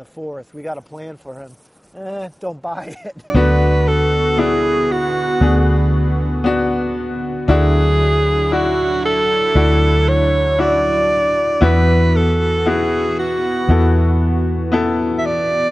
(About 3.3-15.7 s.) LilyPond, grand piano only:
<<
  \new Staff \with { instrumentName = "Grand piano" } { \time 4/4 \key d \lydian \tempo 4 = 58 <b d' fis'>4 <b d' e'>4 <b d' gis'>4 <b d' fis'>4 | <d' e' fis'>4 <d' e' fis'>4 <d' e' fis'>4 <d' e' fis'>4 | <b e' fis'>4 <b e' fis'>4 <b e' a'>4 <b e' a'>4 | }
  \new Staff \with { instrumentName = "Grand piano" } { \clef bass \time 4/4 \key d \lydian d4. r2 r8 | d4. r2 r8 | e4. r2 r8 | }
>>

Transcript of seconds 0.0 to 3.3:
fourth, we got a plan for him eh, don't buy it.